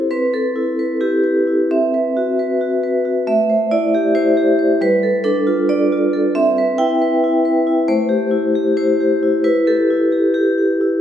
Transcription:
0.00 0.11 C4 soft
0.00 0.13 E4 soft
0.00 0.13 G4 soft
0.00 0.13 A4 soft
0.00 0.13 C5 medium
0.11 1.67 C4 soft
0.11 0.32 B4 medium
0.33 1.00 A4 medium
0.33 0.69 B4 soft
0.56 0.91 E4 soft
0.79 1.15 B4 soft
1.01 1.37 E4 soft
1.01 1.71 G4 medium
1.24 1.62 B4 soft
1.47 1.71 E4 soft
1.71 3.23 C4 medium
1.71 2.38 E5 medium
1.94 2.29 B4 soft
2.17 2.52 F#4 soft
2.39 2.74 B4 soft
2.61 2.96 F#4 soft
2.83 3.18 B4 soft
3.05 3.27 F#4 soft
3.27 4.76 A3 soft
3.27 3.71 E5 medium
3.50 3.85 C5 soft
3.71 4.06 E4 medium
3.71 4.15 D5 medium
3.95 4.29 G4 medium
4.15 4.50 E4 soft
4.15 4.58 C5 medium
4.37 4.72 G4 soft
4.59 4.81 C5 soft
4.81 6.31 G3 medium
4.81 5.25 B4 medium
5.03 5.23 A4 soft
5.24 5.60 D4 soft
5.24 5.69 A4 medium
5.47 5.82 F4 medium
5.69 6.04 D4 soft
5.69 6.35 D5 medium
5.92 6.26 F4 soft
6.13 6.35 A4 soft
6.35 7.85 C4 medium
6.35 6.79 E5 medium
6.58 6.93 B4 medium
6.78 7.14 E4 medium
6.78 7.88 G5 loud
7.02 7.36 B4 medium
7.24 7.58 E4 soft
7.45 7.80 B4 soft
7.67 7.89 E4 soft
7.88 9.41 A3 medium
7.88 8.76 C5 medium
8.09 8.45 G4 soft
8.31 8.68 E4 soft
8.55 8.91 G4 soft
8.77 9.13 E4 soft
8.77 9.44 C5 medium
9.00 9.36 G4 soft
9.23 9.43 E4 soft
9.44 9.89 E4 medium
9.44 9.67 B4 medium
9.67 10.03 G4 soft
9.67 10.35 A4 medium
9.91 10.26 E4 soft
10.12 10.33 G4 soft
10.34 10.71 E4 soft
10.34 10.57 G4 medium
10.58 10.95 G4 soft
10.81 11.00 E4 soft

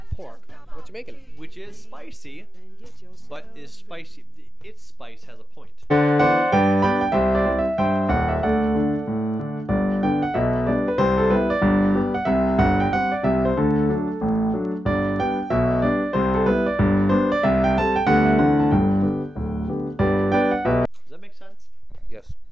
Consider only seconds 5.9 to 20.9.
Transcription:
5.90 6.14 D3 loud
5.90 6.17 C5 medium
5.90 6.17 D5 medium
5.90 6.18 F#5 loud
6.19 6.37 E3 medium
6.19 6.37 B3 medium
6.19 6.37 D4 medium
6.19 6.50 C5 medium
6.19 6.49 D5 medium
6.19 6.51 F#5 loud
6.52 6.79 G2 loud
6.52 6.82 B4 medium
6.52 6.82 D5 medium
6.52 6.82 G5 loud
6.82 7.01 G3 medium
6.82 7.01 B3 medium
6.82 7.01 D4 medium
6.82 7.02 D5 medium
6.82 6.99 G5 loud
6.82 7.03 B5 loud
7.01 7.14 G5 medium
7.12 7.41 C2 medium
7.12 7.34 G4 medium
7.12 7.34 C5 medium
7.12 7.35 E5 loud
7.35 7.57 D5 medium
7.46 7.64 G3 medium
7.46 7.64 C4 medium
7.46 7.64 E4 medium
7.59 7.77 E5 medium
7.78 8.06 G2 medium
7.78 8.09 C5 medium
7.78 8.08 E5 medium
7.78 8.11 G5 medium
8.08 8.36 D#1 medium
8.08 8.35 D#2 medium
8.08 8.30 F#5 medium
8.28 8.42 E5 medium
8.43 8.70 D2 medium
8.43 9.55 A4 medium
8.43 9.55 D5 medium
8.43 9.59 F#5 medium
8.75 8.92 D3 medium
8.75 8.94 A3 medium
8.75 8.93 D4 soft
9.07 9.34 A2 medium
9.39 9.57 D3 soft
9.39 9.57 A3 soft
9.39 9.57 D4 medium
9.69 9.97 G1 medium
9.69 9.97 G2 medium
9.69 10.02 D5 medium
10.03 10.21 D3 soft
10.03 10.21 B3 soft
10.03 10.22 D4 medium
10.03 10.23 G5 medium
10.22 10.35 F#5 medium
10.34 10.62 B1 medium
10.34 10.62 B2 medium
10.34 10.67 E5 medium
10.67 10.85 G3 medium
10.67 10.85 B3 medium
10.67 10.86 D4 soft
10.67 10.87 D5 medium
10.88 11.00 B4 medium
10.98 11.26 C2 medium
10.98 11.26 C3 medium
10.98 11.19 C5 loud
11.18 11.31 A4 medium
11.30 11.48 G3 medium
11.30 11.49 B3 medium
11.30 11.50 E4 medium
11.30 11.51 B4 loud
11.50 12.15 D5 loud
11.62 11.90 G1 medium
11.62 11.90 G2 loud
11.95 12.13 G3 medium
11.95 12.13 B3 medium
11.95 12.13 G4 medium
12.14 12.27 F#5 medium
12.25 12.53 C2 medium
12.25 12.53 C3 medium
12.25 12.59 E5 loud
12.58 12.85 G1 medium
12.58 12.85 G2 medium
12.58 12.79 F#5 loud
12.80 12.92 G5 medium
12.93 13.10 G3 medium
12.93 13.11 C4 medium
12.93 13.11 G4 medium
12.93 13.12 F#5 loud
13.12 13.24 D5 medium
13.23 13.50 C2 medium
13.23 13.49 C3 medium
13.23 13.44 E5 medium
13.45 13.57 C5 medium
13.57 13.84 D2 medium
13.57 13.84 D3 medium
13.57 14.73 A4 medium
13.89 14.07 F#3 soft
13.89 14.07 A3 soft
13.89 14.07 D4 medium
14.21 14.48 A1 medium
14.21 14.48 A2 medium
14.53 14.71 F#3 medium
14.53 14.71 A3 soft
14.53 14.71 D4 soft
14.85 15.12 G1 medium
14.85 15.13 G2 medium
14.85 15.18 D5 medium
15.20 15.37 G3 soft
15.20 15.37 B3 medium
15.20 15.37 D4 medium
15.20 15.50 G5 loud
15.50 15.77 B1 medium
15.50 15.77 B2 medium
15.50 15.82 E5 loud
15.82 16.00 G3 soft
15.82 16.01 B3 soft
15.82 16.01 D4 medium
15.82 16.14 D5 medium
16.13 16.41 C2 medium
16.13 16.41 C3 medium
16.13 16.33 C5 medium
16.35 16.46 A4 medium
16.46 16.64 G3 medium
16.46 16.64 B3 medium
16.46 16.65 E4 medium
16.46 16.66 B4 loud
16.66 17.10 D5 medium
16.79 17.06 G1 medium
16.79 17.06 G2 medium
17.09 17.28 G3 soft
17.09 17.28 B3 medium
17.09 17.28 D4 medium
17.09 17.30 C5 loud
17.32 17.43 D5 loud
17.43 17.70 C2 medium
17.43 17.70 C3 medium
17.43 17.63 E5 loud
17.64 17.75 G5 loud
17.78 17.95 G3 medium
17.78 17.95 C4 medium
17.78 17.96 A4 medium
17.78 17.96 A5 loud
17.96 18.07 G5 loud
18.06 18.34 D2 medium
18.06 18.34 D3 loud
18.06 18.24 G3 soft
18.06 18.25 B3 medium
18.06 18.25 G4 soft
18.06 18.26 F#5 loud
18.25 18.38 E5 medium
18.39 18.66 D2 medium
18.39 18.66 D3 medium
18.39 18.57 E3 soft
18.39 18.56 C4 soft
18.39 18.57 A4 soft
18.39 18.58 F#5 medium
18.60 18.71 A5 medium
18.71 18.99 G1 medium
18.71 18.99 G2 medium
18.71 19.67 G5 medium
19.02 19.20 D3 soft
19.02 19.20 B3 soft
19.02 19.21 G4 soft
19.35 19.62 D1 medium
19.35 19.63 D2 medium
19.69 19.86 D3 soft
19.69 19.86 B3 soft
19.69 19.86 G4 soft
19.99 20.26 G1 medium
19.99 20.26 G2 medium
19.99 20.29 G4 medium
19.99 20.30 B4 medium
19.99 20.31 D5 medium
20.32 20.50 G3 medium
20.32 20.50 B3 medium
20.32 20.50 D4 medium
20.32 20.51 B4 medium
20.32 20.51 D5 medium
20.32 20.51 G5 loud
20.51 20.63 F#5 medium
20.65 20.85 B1 medium
20.65 20.85 B2 medium
20.65 20.85 G4 medium
20.65 20.85 B4 medium
20.65 20.85 E5 medium

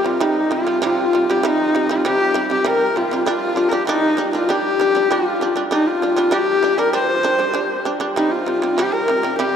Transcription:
0.04 0.17 C3 medium
0.04 0.18 G3 medium
0.04 0.21 F4 medium
0.04 0.23 F4 medium
0.20 0.45 C3 medium
0.20 0.45 G3 loud
0.20 0.51 D#4 medium
0.20 0.54 D#4 medium
0.50 0.63 C3 medium
0.50 0.64 G3 medium
0.50 0.80 F4 medium
0.50 0.83 F4 medium
0.67 0.79 C3 medium
0.67 0.79 G3 medium
0.81 1.06 C3 loud
0.81 1.07 G3 loud
0.81 1.35 F4 medium
0.81 1.31 F4 medium
1.13 1.25 C3 medium
1.13 1.26 G3 medium
1.30 1.41 C3 medium
1.30 1.42 G3 medium
1.30 1.48 G4 medium
1.35 1.43 F4 medium
1.42 1.68 C3 loud
1.42 1.69 G3 loud
1.42 2.07 D#4 medium
1.46 1.94 D#4 loud
1.75 1.87 C3 medium
1.75 1.87 G3 medium
1.89 2.02 C3 medium
1.89 2.02 G3 medium
1.89 2.06 F4 medium
2.05 2.29 C3 medium
2.05 2.30 G3 medium
2.05 2.39 G4 medium
2.05 2.49 G4 loud
2.34 2.47 C3 medium
2.34 2.48 G3 medium
2.50 2.62 C3 medium
2.50 2.63 G3 medium
2.50 2.68 G4 medium
2.65 2.90 C3 medium
2.65 2.90 G3 medium
2.65 2.98 A#4 medium
2.65 2.97 A#4 medium
2.96 3.08 C3 medium
2.96 3.09 G3 medium
2.96 3.27 F4 medium
3.11 3.24 C3 medium
3.11 3.25 G3 medium
3.26 3.51 G3 medium
3.26 3.52 D4 loud
3.26 3.90 F4 medium
3.26 3.70 F4 medium
3.56 3.69 G3 medium
3.56 3.70 D4 medium
3.69 3.85 G3 medium
3.69 3.85 D4 medium
3.69 3.75 A#4 medium
3.73 3.87 G4 medium
3.87 4.12 G3 loud
3.87 4.13 D4 loud
3.87 4.31 D#4 loud
3.87 4.50 D#4 medium
4.17 4.30 G3 medium
4.17 4.31 D4 medium
4.33 4.46 G3 medium
4.33 4.47 D4 medium
4.33 4.51 F4 medium
4.48 4.74 G3 loud
4.48 4.74 D4 loud
4.48 5.10 G4 medium
4.48 5.14 G4 loud
4.80 4.92 G3 medium
4.80 4.93 D4 medium
4.95 5.08 G3 medium
4.95 5.08 D4 medium
5.08 5.35 G3 medium
5.08 5.36 D4 medium
5.08 5.56 F4 medium
5.12 5.58 F4 medium
5.41 5.54 G3 medium
5.41 5.54 D4 medium
5.56 5.69 G3 medium
5.56 5.69 D4 medium
5.71 5.96 G3 medium
5.71 5.97 D4 loud
5.71 5.90 D#4 medium
5.71 5.88 D#4 medium
5.87 6.34 F4 medium
5.87 6.33 F4 medium
6.02 6.15 G3 medium
6.02 6.15 D4 medium
6.17 6.30 G3 medium
6.17 6.30 D4 medium
6.31 6.57 G3 medium
6.31 6.57 D4 loud
6.31 6.81 G4 loud
6.31 6.81 G4 medium
6.63 6.76 G3 medium
6.63 6.76 D4 medium
6.78 6.91 G3 medium
6.78 6.91 D4 medium
6.78 6.92 A#4 medium
6.78 6.94 A#4 medium
6.93 7.18 G3 medium
6.93 7.19 D4 loud
6.93 7.82 C5 medium
6.93 7.82 C5 loud
7.23 7.37 G3 medium
7.23 7.37 D4 medium
7.39 7.52 G3 medium
7.39 7.52 D4 medium
7.54 7.79 G3 medium
7.54 7.80 D4 medium
7.85 7.98 G3 medium
7.85 7.98 D4 medium
8.00 8.13 G3 medium
8.00 8.13 D4 medium
8.16 8.41 C3 medium
8.16 8.42 G3 medium
8.16 8.33 D#4 medium
8.16 8.34 D#4 medium
8.31 8.79 F4 medium
8.46 8.59 C3 medium
8.46 8.60 G3 medium
8.62 8.75 C3 medium
8.62 8.75 G3 medium
8.77 9.02 C3 loud
8.77 9.03 G3 loud
8.77 8.95 G4 medium
8.93 9.40 A#4 medium
8.93 9.38 A#4 medium
9.08 9.21 C3 medium
9.08 9.21 G3 medium
9.23 9.36 C3 medium
9.23 9.36 G3 medium
9.38 9.55 C3 medium
9.38 9.55 G3 loud
9.38 9.55 G4 medium

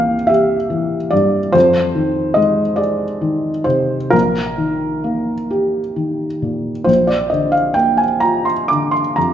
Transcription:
0.00 1.51 C2 soft
0.00 0.14 E3 soft
0.00 0.55 A#3 soft
0.00 0.29 F5 medium
0.00 1.57 G5 medium
0.27 0.96 G4 soft
0.27 1.11 E5 medium
0.70 1.37 E3 soft
1.11 1.55 G2 soft
1.11 1.54 D5 medium
1.52 4.10 F2 soft
1.52 2.36 C5 medium
1.95 2.62 D#3 soft
2.34 3.04 G#3 soft
2.34 2.77 D#5 medium
2.76 3.49 G#4 soft
2.76 3.66 D5 medium
3.21 3.95 D#3 soft
3.64 4.13 C3 soft
3.64 4.12 C5 medium
4.10 6.83 A#1 soft
4.10 6.86 A#4 medium
4.58 5.32 D#3 soft
5.04 5.78 A#3 soft
5.51 6.24 G4 soft
5.96 6.70 D#3 soft
6.42 6.87 A#2 soft
6.84 9.33 A#1 soft
6.84 7.08 C5 medium
7.07 7.31 D5 soft
7.30 8.04 D3 soft
7.30 7.53 D#5 soft
7.52 7.75 F5 soft
7.74 8.51 A#3 soft
7.74 7.98 G5 medium
7.97 8.22 G#5 soft
8.20 8.99 F4 soft
8.20 8.45 A#5 medium
8.45 8.70 C6 soft
8.68 9.33 D3 soft
8.68 8.93 D6 medium
8.91 9.17 C6 medium
9.16 9.33 F2 soft
9.16 9.33 A#5 medium

